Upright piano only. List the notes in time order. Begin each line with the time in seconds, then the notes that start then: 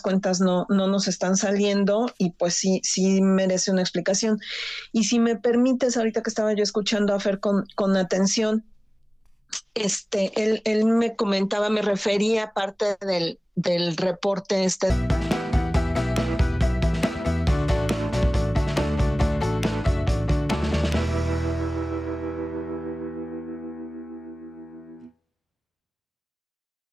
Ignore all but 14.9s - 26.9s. Already playing: B3
14.90 E4 G4 E5
15.10 B3 E4 G4 E5
15.31 B3 E4 G4 F#5
15.52 B3 E4 G4 F#5
15.74 E3 B3 E4 G4 E5
15.95 B3 E4 G4 E5
16.17 B3 E4 G4 E5
16.39 B3 E4 G4 B4
16.61 B3 E4 G4 E5
16.82 B3 E4 G4 E5
17.03 B3 E4 G4 E5
17.25 B3 E4 G4 E5
17.47 D3 A3 D4 F#4 D5
17.68 A3 D4 F#4 D5
17.91 A3 D4 F#4 D5
18.12 A3 D4 F#4 D5
18.33 A3 D4 F#4 D5
18.55 A3 D4 F#4 E5
18.76 A3 D4 F#4 D5
18.97 A3 D4 F#4 D5
19.19 D3 A3 D4 F#4 D5
19.40 A3 D4 F#4 A4
19.62 A3 D4 F#4 B4
19.84 A3 D4 F#4 E5
20.06 A3 D4 F#4 D5
20.27 A3 D4 F#4 D5
20.49 A3 D4 F#4 A4
20.71 A3 D4 F#4 D5
20.91 E2 B3 E4 G4
20.96 E5